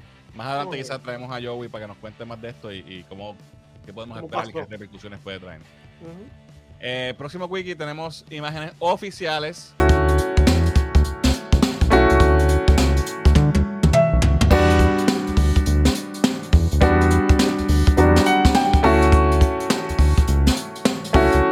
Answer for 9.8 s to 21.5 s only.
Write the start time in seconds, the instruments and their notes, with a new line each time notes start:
Already playing: analog synth bass D2, grand piano A3 C#4 E4 F#4
9.89 kick, closed hi-hat
10.08 closed hi-hat
10.18 closed hi-hat
10.37 analog synth bass D2, kick, closed hi-hat
10.47 analog synth bass E2, snare
10.66 closed hi-hat
10.75 kick, closed hi-hat
10.95 analog synth bass D2, kick, closed hi-hat
11.04 analog synth bass C#2, closed hi-hat
11.23 analog synth bass C#2, snare, closed hi-hat
11.33 closed hi-hat
11.52 analog synth bass C#2, kick, closed hi-hat
11.62 snare
11.81 analog synth bass B1, kick, closed hi-hat
11.90 analog synth bass B1, grand piano A3 C#4 E4 F#4, closed hi-hat
12.10 analog synth bass C#2, closed hi-hat
12.20 analog synth bass D2, kick, closed hi-hat
12.39 closed hi-hat
12.49 closed hi-hat
12.68 analog synth bass D2, kick, closed hi-hat
12.78 analog synth bass C#2, snare
12.97 closed hi-hat
13.06 closed hi-hat
13.25 analog synth bass D2, kick, closed hi-hat
13.35 analog synth bass D3, kick, high tom
13.55 analog synth bass D2, high tom
13.83 analog synth bass D2, mid tom
13.93 grand piano E5, mid tom
14.13 analog synth bass B1
14.22 analog synth bass C#2, floor tom
14.41 analog synth bass D2, floor tom
14.50 analog synth bass E2, grand piano G3 B3 D4 F#4, kick, crash
14.70 closed hi-hat
14.79 kick, closed hi-hat
14.98 closed hi-hat
15.08 snare
15.27 analog synth bass D2, closed hi-hat
15.37 analog synth bass D2, kick, open hi-hat
15.56 kick, closed hi-hat
15.66 analog synth bass D2, closed hi-hat
15.85 snare, closed hi-hat
15.95 closed hi-hat
16.14 closed hi-hat
16.24 snare
16.43 closed hi-hat
16.52 analog synth bass E2, kick, open hi-hat
16.71 analog synth bass D2, closed hi-hat
16.81 analog synth bass E2, grand piano G3 B3 D4 F#4, kick, closed hi-hat
17.01 closed hi-hat
17.11 closed hi-hat
17.29 kick, closed hi-hat
17.39 snare
17.58 analog synth bass D2, closed hi-hat
17.68 analog synth bass D2, open hi-hat
17.87 kick, closed hi-hat
17.97 analog synth bass E2, grand piano F#3 B3 D4 F#4, closed hi-hat
18.03 grand piano G3
18.16 snare, closed hi-hat
18.26 grand piano F#5, closed hi-hat
18.45 kick, snare, closed hi-hat
18.55 grand piano G5, snare
18.73 kick, closed hi-hat
18.83 analog synth bass D2, grand piano A3 C#4 E4 F#4 A5, open hi-hat
19.02 closed hi-hat
19.12 kick, closed hi-hat
19.32 closed hi-hat
19.41 kick, closed hi-hat
19.60 closed hi-hat
19.70 snare
19.89 analog synth bass D2, closed hi-hat
19.99 analog synth bass D2, kick, open hi-hat
20.18 kick, closed hi-hat
20.27 analog synth bass C#2, closed hi-hat
20.46 snare, closed hi-hat
20.56 closed hi-hat
20.75 closed hi-hat
20.85 snare
21.04 closed hi-hat
21.13 analog synth bass C#2, grand piano A3 C#4 E4 F#4, kick, open hi-hat
21.32 analog synth bass C#2, closed hi-hat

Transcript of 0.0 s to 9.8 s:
Más adelante quizás traemos a Joey para que nos cuente más de esto y, y cómo qué podemos ¿Cómo esperar y pasó? qué repercusiones puede traer. Ujú. Eh, próximo wiki tenemos imágenes oficiales.